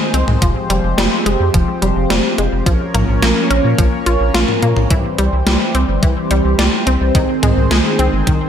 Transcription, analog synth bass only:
0.14 C2
0.28 C2
0.42 F1
0.70 F1
0.84 F1
0.98 F1
1.26 F1
1.40 F2
1.54 F1
1.82 F1
1.96 F1
2.10 F1
2.38 F1
2.52 F1
2.66 A#1
2.94 A#1
3.08 A#1
3.22 A#1
3.50 A#1
3.64 A#2
3.79 A#1
4.07 A#1
4.21 A#1
4.35 A#1
4.63 A#2
4.77 A#1
4.91 C2
5.19 C2
5.33 C2
5.47 C2
5.75 C2
5.89 G1
6.03 C2
6.31 C2
6.45 C2
6.59 C2
6.87 C2
7.01 C2
7.15 C2
7.43 C2
7.57 C2
7.71 C2
7.99 C2
8.13 G1
8.27 C2

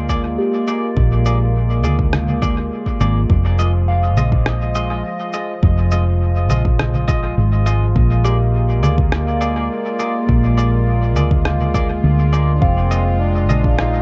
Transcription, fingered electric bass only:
Already playing: D2
0.97 A#1
1.84 D2
3.01 G#1
3.30 F1
4.17 A#1
5.63 F1
6.50 A#1
7.38 G#1
7.96 A#1
8.83 D2
10.29 A#1
11.17 D2
12.04 D2
12.62 F1
13.49 A#1

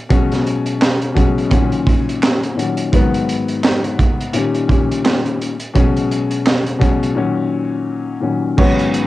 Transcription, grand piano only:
0.09 B2 F#3 G#3 C#4
1.14 B2 F#3 G#3 C#4
1.50 A#2 D#3 F#3 C#4
2.56 A#2 D#3 F#3 C#4
2.92 G#2 D#3 F#3 B3
4.33 A#2 D#3 G3 C#4
4.68 A#2 D#3 G3 C#4
5.74 B2 F#3 G#3 C#4
6.79 B2 F#3 G#3 C#4
7.15 A#2 D#3 F#3 C#4
8.20 A#2 D#3 F#3 C#4
8.57 G#2 D#3 F#3 B3

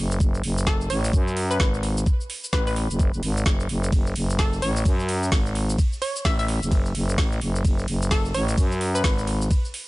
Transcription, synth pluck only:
0.67 A4
0.90 C#5
1.51 B4
2.53 B4
2.67 B4
4.39 A4
4.62 C#5
6.02 C#5
6.25 E5
6.39 E5
8.11 A4
8.35 C#5
8.95 B4

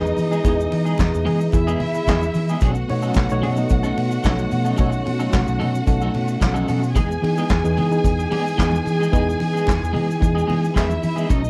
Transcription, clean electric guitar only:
0.03 muted clean electric guitar stroke
0.16 muted clean electric guitar stroke
0.31 G#3 B3 D#4 G#4
0.44 G#3 B3 D#4 G#4
0.58 muted clean electric guitar stroke
0.71 muted clean electric guitar stroke
0.85 G#3 B3 D#4 G#4
1.12 muted clean electric guitar stroke
1.25 G#3 B3 D#4 G#4
1.41 muted clean electric guitar stroke
1.53 muted clean electric guitar stroke
1.67 G#3 B3 D#4 G#4
1.81 muted clean electric guitar stroke
1.95 muted clean electric guitar stroke
2.08 G#3 B3 D#4 G#4
2.23 muted clean electric guitar stroke
2.36 muted clean electric guitar stroke
2.50 G#3 B3 D#4 G#4
2.62 F#3 C#4 D#4 A4
2.76 muted clean electric guitar stroke
2.88 muted clean electric guitar stroke
3.03 F#3 C#4 D#4 A4
3.30 muted clean electric guitar stroke
3.42 F#3 C#4 D#4 A4
3.57 muted clean electric guitar stroke
3.70 muted clean electric guitar stroke
3.83 F#3 C#4 D#4 A4
3.96 muted clean electric guitar stroke
4.11 muted clean electric guitar stroke
4.23 F#3 C#4 D#4 A4
4.38 muted clean electric guitar stroke
4.50 muted clean electric guitar stroke
4.65 F#3 C#4 D#4 A4
4.76 F#3 C#4 D#4 A4
4.92 muted clean electric guitar stroke
5.05 muted clean electric guitar stroke
5.19 F#3 C#4 D#4 A4
5.47 muted clean electric guitar stroke
5.59 F#3 C#4 D#4 A4
5.74 muted clean electric guitar stroke
5.88 muted clean electric guitar stroke
6.02 F#3 C#4 D#4 A4
6.14 muted clean electric guitar stroke
6.28 muted clean electric guitar stroke
6.40 muted clean electric guitar stroke
6.54 F#3 C#4 D#4 A4
6.68 F#3 C#4 D#4 A4
6.83 muted clean electric guitar stroke
6.95 G#3 B3 D#4 G#4
7.10 muted clean electric guitar stroke
7.23 muted clean electric guitar stroke
7.38 G#3 B3 D#4 G#4
7.65 muted clean electric guitar stroke
7.77 G#3 B3 D#4 G#4
7.92 muted clean electric guitar stroke
8.05 muted clean electric guitar stroke
8.19 muted clean electric guitar stroke
8.31 G#3 B3 D#4 G#4
8.46 muted clean electric guitar stroke
8.58 G#3 B3 D#4 G#4
8.73 muted clean electric guitar stroke
8.85 muted clean electric guitar stroke
8.99 G#3 B3 D#4 G#4
9.12 G#3 B3 D#4 G#4
9.27 muted clean electric guitar stroke
9.39 muted clean electric guitar stroke
9.53 G#3 B3 D#4 G#4
9.80 muted clean electric guitar stroke
9.93 G#3 B3 D#4 G#4
10.08 muted clean electric guitar stroke
10.20 muted clean electric guitar stroke
10.35 G#3 B3 D#4 G#4
10.47 G#3 B3 D#4 G#4
10.62 muted clean electric guitar stroke
10.74 G#3 B3 D#4 G#4
10.90 muted clean electric guitar stroke
11.02 muted clean electric guitar stroke
11.16 G#3 B3 D#4 G#4
11.29 F#3 C#4 D#4 A4
11.43 muted clean electric guitar stroke

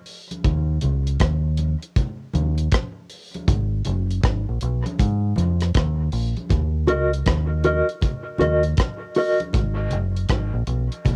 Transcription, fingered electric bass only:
0.45 D#2
0.84 C#2
1.20 D#2
2.35 D#2
3.48 G#1
3.87 F#1
4.24 G#1
4.49 A#1
4.62 B1
5.00 G#2
5.37 F2
5.75 D#2
6.13 A#1
6.51 D#2
6.89 C#2
7.27 D#2
8.40 D#2
9.54 G#1
9.92 F#1
10.30 G#1
10.54 A#1
10.67 B1
11.06 B1

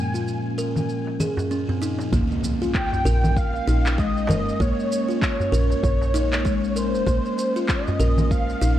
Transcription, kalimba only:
0.14 F4
0.58 A#4
1.20 G#4
1.51 C#4
1.69 C4
1.81 D#4
2.13 A#3
2.62 F4
3.05 A#4
3.67 D#4
3.98 G#3
4.29 A#4
4.60 A#3
5.09 F4
5.52 A#4
6.14 D#4
6.45 G#3
6.76 A#4
7.07 A#3
7.56 F4
8.00 A#4
8.62 D#4

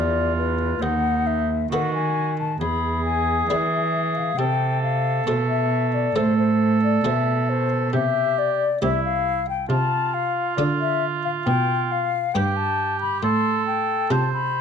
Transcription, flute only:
Already playing: D5
0.37 B4
0.82 F#5
1.27 E5
1.72 F#5
1.94 G#5
2.39 A5
2.61 B5
3.05 G#5
3.49 D5
3.72 E5
4.16 F5
4.38 G5
4.83 F5
5.49 E5
5.94 D5
6.16 C5
6.38 C5
6.84 D5
7.06 E5
7.49 C5
7.93 E5
8.39 D5
8.83 E5
9.04 F5
9.49 G5
9.70 A5
10.14 F5
10.57 D5
10.81 E5
11.25 F5
11.46 G5
11.92 F5
12.34 G5
12.57 A5
13.01 B5
13.22 C6
13.67 G5
14.10 A5
14.33 B5

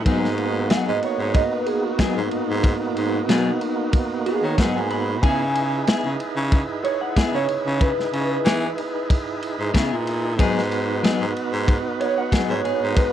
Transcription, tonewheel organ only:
0.05 A#3 B3 D#4 F#4
5.21 D#4 E4 G#4 B4
10.36 B3 D#4 F#4 B4

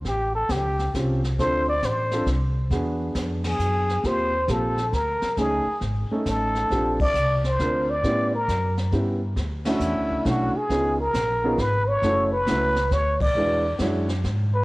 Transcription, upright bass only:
0.05 A1
0.49 C#2
0.94 C2
1.38 D2
1.82 A1
2.26 C2
2.71 E2
3.15 F2
3.59 F#2
4.04 D#2
4.48 A#1
4.92 D2
5.22 muted upright bass stroke
5.37 C#2
5.66 muted upright bass stroke
5.81 G#1
6.10 muted upright bass stroke
6.26 A1
6.70 A#1
7.14 C2
7.59 D2
8.03 A2
8.48 F#2
8.92 G2
9.36 D2
9.80 E2
9.95 D2
10.10 C#2
10.25 B1
10.69 C#2
11.14 A#1
11.58 G#1
12.02 F#1
12.46 C#2
12.90 D2
13.35 E2
13.79 F#2
14.24 G#2

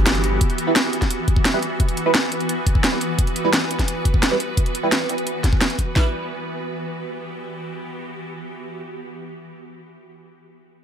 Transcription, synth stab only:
0.67 G3 E4 B4
1.54 G3 E4 B4
2.06 G3 E4 B4
2.93 G3 E4 B4
3.45 G3 E4 B4
4.31 G3 E4 B4
4.83 G3 E4 B4
5.96 G3 E4 B4

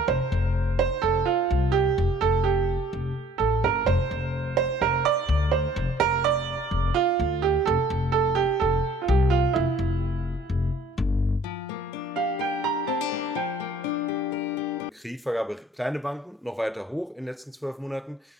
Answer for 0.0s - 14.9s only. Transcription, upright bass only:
0.08 F1
0.32 F1
1.03 F1
1.51 C2
1.98 F1
2.22 F1
2.93 F1
3.40 A1
3.64 G1
3.87 F1
4.11 F1
4.81 F1
5.29 D2
5.76 F1
6.00 F1
6.71 F1
7.19 D2
7.67 F1
7.90 F1
8.61 F1
9.08 C2
9.56 F1
9.79 F1
10.50 F1
10.98 G1

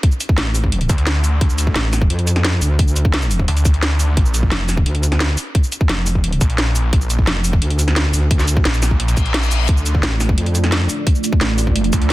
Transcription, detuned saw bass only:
0.89 D2
1.41 D2
3.48 D2
4.17 A#1
6.41 A#1
6.93 A#1
8.65 A#1
9.52 A#1
9.69 D2
11.93 D2

